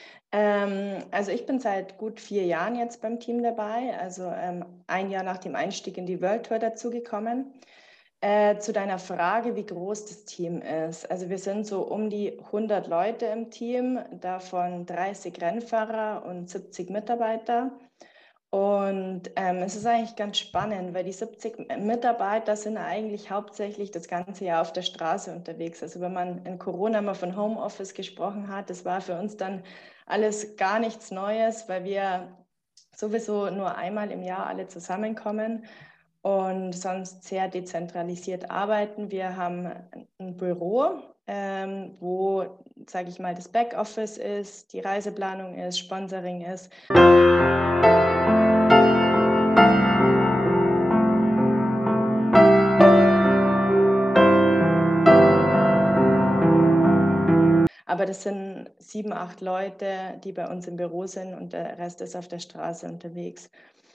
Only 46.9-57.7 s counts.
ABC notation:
X:1
M:3/4
L:1/8
Q:1/4=67
K:C
V:1 name="Upright piano"
[Fc]2 [Ae]2 [Af]2 | [Af]4- [Af] z | [Ge] [Fd]3 [Ec]2 | [Ge]4 z2 |]
V:2 name="Upright piano" clef=bass
F,, C, F, A, C, A, | C,, C, F, A, C, A, | C,, G,, C, G, G,, E, | G,,, G,, C, E, G,, E, |]